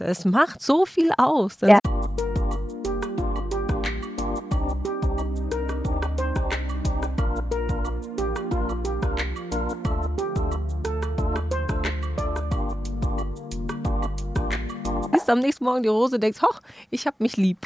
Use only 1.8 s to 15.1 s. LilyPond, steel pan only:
\new Staff \with { instrumentName = "Steel pan" } { \time 4/4 \key g \minor \tempo 4 = 90 r8 bes'16 r8. g'16 r16 f'16 r16 g'16 r4 r16 | r8 g'16 r8. bes'16 r8. c''16 r4 r16 | r8 bes'16 r8. g'16 r16 f'16 r16 g'16 r4 r16 | r8 g'16 r8. a'16 r8. c''16 r8. d''16 r16 |
r1 | }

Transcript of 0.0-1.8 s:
Es macht so viel aus. Dann ja.